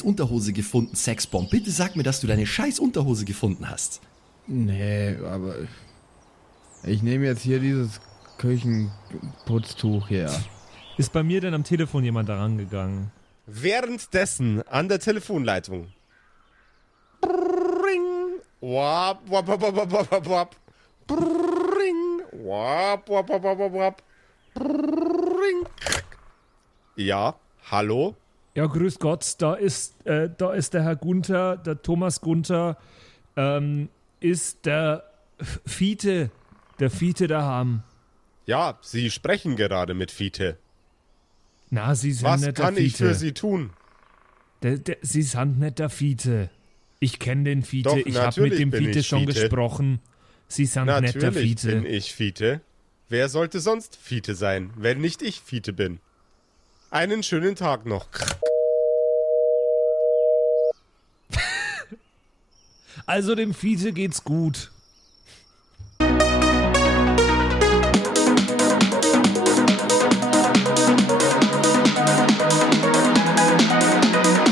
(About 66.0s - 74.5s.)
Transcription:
Already playing: B1 B3 D#4 F#4
66.09 B3
66.20 F#4 D#5
66.41 D#4 D#5
66.52 B3
66.63 F#3
66.74 B3 C#5
66.85 D#4
66.96 B3
67.07 F#4
67.18 A#4
67.28 D#4
67.39 B4
67.50 B4
67.61 F#4 G#4
67.72 F#3
67.83 D#5
67.94 G#3 B3 D#4 G#4 B4, kick, snare, closed hi-hat, riser
68.05 G#1, closed hi-hat
68.16 D#4 G#4 B4, open hi-hat
68.26 G#1 B3, closed hi-hat
68.37 G#3, kick, snare, closed hi-hat
68.48 B3 B4 D#5, closed hi-hat
68.59 G#1 D#4, open hi-hat
68.70 G#1 B3, closed hi-hat
68.81 G#4, kick, snare, closed hi-hat
68.92 G#1 A#4 C#5, closed hi-hat
69.03 D#4, open hi-hat
69.13 F#1 B3, closed hi-hat
69.24 G#3, kick, snare, closed hi-hat
69.35 B3 F#4 A#4, closed hi-hat
69.46 G#1 D#4, open hi-hat
69.57 G#1 B3, closed hi-hat
69.68 G#4 B4 D#5, kick, snare, closed hi-hat
69.79 G#1, closed hi-hat
69.89 D#4 B4 D#5, open hi-hat
70.00 G#1 B3, closed hi-hat
70.11 G#3, kick, snare, closed hi-hat
70.22 B3 D#5 F#5, closed hi-hat
70.33 G#1 D#4, open hi-hat
70.44 G#1 B3, closed hi-hat
70.55 G#4, kick, snare, closed hi-hat
70.65 G#1 B4 D#5, closed hi-hat
70.76 D#4, open hi-hat
70.87 F#1 B3, closed hi-hat
70.98 G#3, kick, snare, closed hi-hat
71.09 B3 A#4 C#5, closed hi-hat
71.20 G#1 D#4, open hi-hat
71.31 G#1 B3, closed hi-hat
71.42 G#4 B4 D#5, kick, snare, closed hi-hat
71.53 G#1, closed hi-hat
71.63 D#4 B4 D#5, open hi-hat
71.74 G#1 B3, closed hi-hat
71.85 G#3, kick, snare, closed hi-hat
71.96 B3 D#5 F#5, closed hi-hat
72.07 G#1 D#4, open hi-hat
72.18 G#1 B3, closed hi-hat
72.29 G#4, kick, snare, closed hi-hat
72.39 G#1 B4 D#5, closed hi-hat
72.50 D#4, open hi-hat
72.61 F#1 B3, closed hi-hat
72.72 G#3, kick, snare, closed hi-hat
72.83 B3 A#4 C#5, closed hi-hat
72.94 G#1 D#4, open hi-hat
73.04 G#1 B3, closed hi-hat
73.15 G#4 B4 G#5, kick, snare, closed hi-hat
73.26 G#1, closed hi-hat
73.37 D#4 B4 G#5, open hi-hat
73.48 G#1 B3, closed hi-hat
73.59 G#3, kick, snare, closed hi-hat
73.70 B3 D#5 F#5, closed hi-hat
73.81 G#1 D#4, open hi-hat
73.92 G#1 B3, closed hi-hat
74.02 G#4, kick, snare, closed hi-hat
74.13 G#1 B4 D#5, closed hi-hat
74.24 D#4, open hi-hat
74.35 F#1 B3, closed hi-hat
74.46 G#3, kick, snare, closed hi-hat

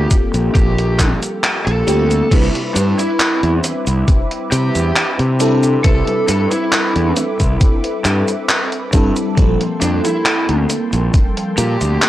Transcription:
Already playing: G3 A#3 C4 F4 G4 A4 G5
0.11 kick, closed hi-hat, cabasa
0.34 A#1, closed hi-hat, cabasa
0.55 A#1 G4, kick, closed hi-hat, cabasa
0.78 closed hi-hat
0.99 kick, clap, closed hi-hat, cabasa
1.23 closed hi-hat, cabasa
1.44 clap, closed hi-hat, cabasa
1.66 A#1 A4, closed hi-hat
1.86 D2 G3 A#3 C4 F4 G4, closed hi-hat, cabasa
2.11 closed hi-hat, cabasa
2.30 C2 G3 C4 D4 E4 B4 E5 B5 D6, kick, closed hi-hat, crash, cabasa
2.55 closed hi-hat
2.75 G2 D4, closed hi-hat, cabasa
2.98 E4, closed hi-hat, cabasa
3.20 clap, closed hi-hat, cabasa
3.43 E2, closed hi-hat
3.64 closed hi-hat, cabasa
3.87 C2, closed hi-hat, cabasa
4.08 kick, closed hi-hat, cabasa
4.31 closed hi-hat
4.52 C3 G4, closed hi-hat, cabasa
4.75 E2, closed hi-hat, cabasa
4.96 clap, closed hi-hat, cabasa
5.19 C3, closed hi-hat
5.40 G3 C4 D4 E4 A4, closed hi-hat, cabasa
5.63 closed hi-hat, cabasa
5.83 C2 G3 C4 D4 E4 A4 B4, kick, closed hi-hat, cabasa
6.07 closed hi-hat
6.28 G2 A4, closed hi-hat, cabasa
6.51 E4, closed hi-hat, cabasa
6.72 clap, closed hi-hat, cabasa
6.96 E2, closed hi-hat
7.17 closed hi-hat, cabasa
7.40 C2, kick, closed hi-hat, cabasa
7.61 kick, closed hi-hat, cabasa
7.84 closed hi-hat
8.05 G2, clap, closed hi-hat, cabasa
8.28 closed hi-hat, cabasa
8.49 clap, closed hi-hat, cabasa
8.72 closed hi-hat
8.93 G2 G3 C4 D4 E4 A4, kick, closed hi-hat, cabasa
9.16 closed hi-hat, cabasa
9.36 A#1 F3 G3 A#3 C4 A4 G5 A5 C6, kick, closed hi-hat, cabasa
9.61 closed hi-hat
9.81 F2 D4, closed hi-hat, cabasa
10.05 E4, closed hi-hat, cabasa
10.26 clap, closed hi-hat, cabasa
10.49 D2, closed hi-hat
10.70 closed hi-hat, cabasa
10.93 A#1, closed hi-hat, cabasa
11.14 kick, closed hi-hat, cabasa
11.37 closed hi-hat
11.58 A#2 G4, closed hi-hat, cabasa
11.81 D2, closed hi-hat, cabasa
12.02 clap, closed hi-hat, cabasa

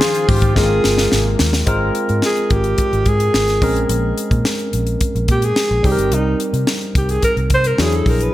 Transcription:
Already playing: D#3 F3 C#4 D#4 F4 G#4 C5
0.01 snare
0.15 closed hi-hat
0.29 G#2 G4, kick, open hi-hat
0.42 kick, closed hi-hat
0.55 G#1 C3 G#3 A#3 F4 G#4 A#4, kick, snare
0.62 C4
0.84 G1, snare
0.98 snare
1.12 G#1, snare
1.39 D#2, snare
1.53 snare
1.66 G#1 G#3 C4 F4 A#4, kick, closed hi-hat
1.95 closed hi-hat
2.09 G#2, closed hi-hat
2.22 G#4, snare
2.36 closed hi-hat
2.50 G#1 G4, kick, closed hi-hat
2.64 closed hi-hat
2.78 kick, closed hi-hat
2.93 G#1, closed hi-hat
3.06 G#2 G#4, kick, closed hi-hat
3.20 closed hi-hat
3.34 G#1, snare
3.48 snare, closed hi-hat
3.61 A#1 G#3 C4 C#4 A#4, kick, open hi-hat
3.76 closed hi-hat
3.89 A#1, closed hi-hat
4.18 closed hi-hat
4.31 A#2, kick, closed hi-hat
4.45 snare
4.59 closed hi-hat
4.73 A#1, closed hi-hat
4.87 closed hi-hat
5.01 kick, closed hi-hat
5.15 A#1, closed hi-hat
5.28 A#2 G4, kick, closed hi-hat
5.42 G#4, closed hi-hat
5.56 snare
5.71 A#1
5.83 C2 G3 C4 D#4 G#4, kick, open hi-hat
5.87 G4
5.92 A#4
5.98 G1, closed hi-hat
6.12 C2 D#4, closed hi-hat
6.40 closed hi-hat
6.53 C3, closed hi-hat
6.67 snare
6.81 closed hi-hat
6.95 C2 G4, kick, closed hi-hat
7.09 G#4, closed hi-hat
7.22 A#4, kick, closed hi-hat
7.37 C2, closed hi-hat
7.50 C3, kick, closed hi-hat
7.54 C5
7.64 A#4, closed hi-hat
7.78 E2 F#3 D4 E4 F#4 G#4, snare
7.86 G#4
7.92 A4, closed hi-hat
8.06 A#1 A#4, kick, open hi-hat
8.21 B4, closed hi-hat

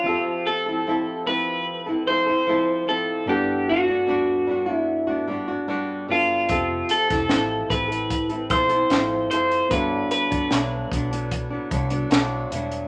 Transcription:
Already playing: F4
0.04 F3 C4 G4 E5
0.08 A4
0.47 A4
0.66 C4 E4 A4
0.87 F3 C4 E4 A4
1.26 F3 C4 E4 B4
1.30 A4
1.86 C4 E4 A4
2.06 F3 C4 E4 C5
2.10 A4
2.26 E4 A4
2.31 C4
2.47 F3 C4 E4 A4
2.87 F3 C4 E4 A4
3.26 G2 G3 B3 D4 G4 F#5
3.31 A4
3.69 F#4
3.87 B3 D4 F#4
4.07 G3 B3 D4 F#4
4.47 G3 B3 D4 F#4
4.66 D4 F#4
4.70 B3 E4
5.07 D4 F#4
5.11 B3
5.27 G3 B3 D4 F#4
5.48 D4 F#4
5.52 B3
5.68 G3 B3 D4 F#4
6.08 G2 F#3 G3 B3 D4 F4 A4
6.48 F1 F3 C4 G4 A4 E5, kick, closed hi-hat
6.53 A4
6.89 A4, closed hi-hat
7.09 F1 E4 A4, kick, snare, closed hi-hat
7.13 C4
7.28 A1 F3 C4 E4 A4, snare, closed hi-hat
7.69 A1 F3 C4 E4 A4 B4, kick, closed hi-hat
7.88 E4 A4, closed hi-hat
7.92 C4
8.10 kick, closed hi-hat
8.29 C4 E4 A4, closed hi-hat
8.50 B1 F3 C4 E4 A4 C5, kick, closed hi-hat
8.69 E4 A4, closed hi-hat
8.74 C4
8.90 A1 F3 C4 E4 A4, snare, closed hi-hat
9.30 F#1 F3 C4 E4 C5, closed hi-hat
9.34 A4
9.51 closed hi-hat
9.69 G1 G2 F#3 B3 D4 F#4 B4, kick, closed hi-hat
9.74 A4
10.11 B4, closed hi-hat
10.30 G1 B3 D4, kick, closed hi-hat
10.34 F#3
10.51 B1 G2 F#3 B3 D4, snare, closed hi-hat
10.91 B1 G2 F#3 B3 D4, kick, closed hi-hat
11.11 F#3 B3 D4, closed hi-hat
11.31 kick, closed hi-hat
11.50 F#3 B3 D4
11.71 C2 G2 F#3 B3 D4, kick, closed hi-hat
11.90 B3 D4, closed hi-hat
11.94 F#3
12.10 B1 G2 F#3 B3 D4, snare, closed hi-hat
12.51 E1 G2 F#3 B3, closed hi-hat
12.55 D4
12.72 closed hi-hat

